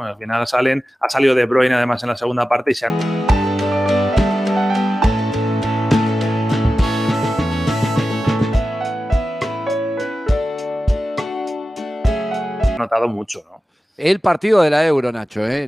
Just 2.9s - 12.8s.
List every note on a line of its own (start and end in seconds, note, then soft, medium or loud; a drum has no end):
2.90 3.02 E2 medium
2.90 3.01 B2 medium
2.90 3.20 E3 medium
2.90 3.27 E3 medium
2.90 3.28 G#3 medium
2.90 3.28 B3 medium
2.90 3.29 G#4 medium
2.99 3.28 E3 medium
2.99 3.28 G#3 medium
2.99 3.28 B3 medium
2.99 3.29 G#4 medium
2.99 ride medium
3.28 4.06 G2 medium
3.28 3.43 G3 medium
3.28 3.44 B3 medium
3.28 3.44 D4 medium
3.28 5.00 G4 medium
3.28 3.43 A4 medium
3.28 5.01 A4 medium
3.28 3.74 A5 loud
3.28 kick loud
3.28 ride medium
3.32 5.02 B4 medium
3.44 3.60 B3 soft
3.44 3.59 D4 medium
3.44 3.59 A4 medium
3.59 3.87 G3 medium
3.59 3.88 B3 medium
3.59 3.88 D4 medium
3.59 3.89 A4 medium
3.59 ride medium
3.72 3.84 D5 medium
3.86 4.15 G3 medium
3.86 4.16 B3 medium
3.86 4.17 D4 medium
3.86 4.17 D5 medium
3.86 ride medium
3.90 4.17 A4 medium
4.13 4.31 G3 medium
4.13 4.60 E5 medium
4.17 4.94 G3 loud
4.17 4.31 B3 medium
4.17 4.30 D4 medium
4.17 4.29 A4 medium
4.17 kick medium
4.17 snare loud
4.17 ride loud
4.31 4.45 B3 soft
4.31 4.46 D4 medium
4.31 4.46 A4 medium
4.45 4.73 G3 medium
4.45 4.75 B3 medium
4.45 4.76 D4 medium
4.45 4.76 A4 medium
4.45 ride medium
4.56 4.73 F#5 medium
4.70 5.02 G5 medium
4.74 5.03 G3 medium
4.74 5.03 B3 medium
4.74 5.04 D4 medium
4.74 5.03 A4 medium
4.74 ride medium
5.02 5.18 A2 medium
5.02 5.30 A2 loud
5.02 5.18 E3 medium
5.02 5.18 A3 medium
5.02 5.18 C#4 medium
5.02 6.74 E4 medium
5.02 6.75 A4 medium
5.02 5.17 A4 medium
5.02 6.45 A5 medium
5.02 kick loud
5.02 ride medium
5.06 6.76 C#5 medium
5.19 5.32 A3 soft
5.19 5.32 C#4 soft
5.19 5.33 A4 medium
5.32 5.60 A2 medium
5.32 5.60 E3 medium
5.32 5.61 A3 medium
5.32 5.62 C#4 medium
5.32 5.62 A4 medium
5.32 ride medium
5.37 5.63 A3 medium
5.62 5.89 A2 medium
5.62 5.91 E3 medium
5.62 5.92 A3 medium
5.62 5.92 C#4 medium
5.62 5.92 A4 medium
5.62 ride medium
5.91 6.07 A2 medium
5.91 6.69 A2 medium
5.91 6.07 E3 medium
5.91 6.07 A3 medium
5.91 6.07 C#4 medium
5.91 6.05 A4 medium
5.91 snare loud
5.91 ride medium
6.06 6.21 A3 medium
6.06 6.21 C#4 medium
6.06 6.21 A4 medium
6.21 6.48 E3 medium
6.21 6.49 A3 medium
6.21 6.50 C#4 medium
6.21 6.50 A4 medium
6.21 ride medium
6.49 6.78 E3 medium
6.49 6.78 A3 medium
6.49 6.77 C#4 medium
6.49 6.79 A4 medium
6.49 snare medium
6.65 floor tom medium
6.78 7.08 A2 medium
6.78 7.30 A2 medium
6.78 7.07 E3 medium
6.78 7.08 A3 medium
6.78 7.08 C#4 medium
6.78 7.08 A4 medium
6.78 kick loud
6.78 snare medium
6.78 crash medium
6.82 7.09 C#5 loud
7.08 7.23 E3 medium
7.08 7.23 A3 medium
7.08 7.22 C#4 medium
7.08 7.21 A4 medium
7.08 7.42 E5 medium
7.08 snare medium
7.23 7.52 A3 soft
7.23 7.51 C#4 medium
7.23 7.50 A4 medium
7.23 snare medium
7.38 7.63 E2 medium
7.38 7.71 C#5 medium
7.38 snare medium
7.51 7.67 A3 soft
7.51 7.67 C#4 medium
7.51 7.66 A4 medium
7.67 7.96 A2 medium
7.67 8.19 A2 loud
7.67 7.95 E3 medium
7.67 7.96 A3 medium
7.67 7.96 C#4 medium
7.67 7.96 A4 medium
7.67 7.99 E5 medium
7.67 snare medium
7.83 snare medium
7.96 8.11 E3 medium
7.96 8.10 A3 medium
7.96 8.09 C#4 medium
7.96 8.09 A4 medium
7.96 8.39 C#5 medium
7.96 snare medium
8.10 8.40 A3 soft
8.10 8.39 C#4 medium
8.10 8.38 A4 medium
8.24 8.51 A2 medium
8.24 8.54 A2 medium
8.24 8.53 E3 medium
8.24 8.53 A3 medium
8.24 8.52 C#4 medium
8.24 8.52 A4 medium
8.24 snare medium
8.39 8.54 A3 soft
8.39 8.54 C#4 soft
8.39 8.54 A4 medium
8.39 snare medium
8.53 9.12 A2 medium
8.53 9.12 E3 medium
8.53 9.12 B3 medium
8.53 9.12 C#4 medium
8.53 9.13 E4 medium
8.53 8.83 E5 medium
8.53 kick medium
8.53 closed hi-hat medium
8.81 9.12 F#5 medium
8.85 closed hi-hat medium
9.10 9.41 E3 soft
9.10 9.40 B3 soft
9.10 9.41 C#4 soft
9.10 9.71 E5 medium
9.10 kick medium
9.10 closed hi-hat soft
9.14 9.40 E4 medium
9.41 10.00 A2 soft
9.41 10.00 E3 soft
9.41 10.00 B3 soft
9.41 10.00 C#4 medium
9.41 9.99 E4 medium
9.41 cross-stick medium
9.41 closed hi-hat medium
9.66 9.99 C#5 medium
9.66 closed hi-hat soft
9.97 10.29 C#4 soft
9.97 10.29 E4 soft
9.97 10.29 B4 medium
9.97 closed hi-hat soft
10.03 10.29 B3 soft
10.26 10.87 D3 medium
10.26 10.89 A3 medium
10.26 10.88 D4 medium
10.26 10.89 F#4 medium
10.26 11.41 A4 medium
10.26 kick medium
10.26 closed hi-hat medium
10.58 closed hi-hat medium
10.88 11.17 D3 soft
10.88 11.17 A3 soft
10.88 11.17 D4 soft
10.88 11.16 F#4 medium
10.88 kick medium
10.88 closed hi-hat medium
11.17 11.77 D3 soft
11.17 11.76 A3 soft
11.17 11.76 D4 medium
11.17 11.76 F#4 medium
11.17 cross-stick medium
11.17 closed hi-hat medium
11.47 closed hi-hat medium
11.76 12.06 A3 soft
11.76 12.06 D4 soft
11.76 12.06 F#4 soft
11.76 closed hi-hat soft
12.04 12.64 F#2 medium
12.04 12.64 C#3 medium
12.04 12.64 F#3 medium
12.04 12.65 A3 medium
12.04 12.65 C#4 medium
12.04 12.67 G#4 medium
12.04 12.35 E5 medium
12.04 kick medium
12.04 closed hi-hat medium
12.31 12.60 F#5 medium
12.31 closed hi-hat medium
12.60 12.77 E5 medium
12.60 kick medium
12.60 closed hi-hat medium
12.65 12.77 F#3 medium
12.65 12.77 A3 soft
12.65 12.77 C#4 medium
12.65 12.77 G#4 medium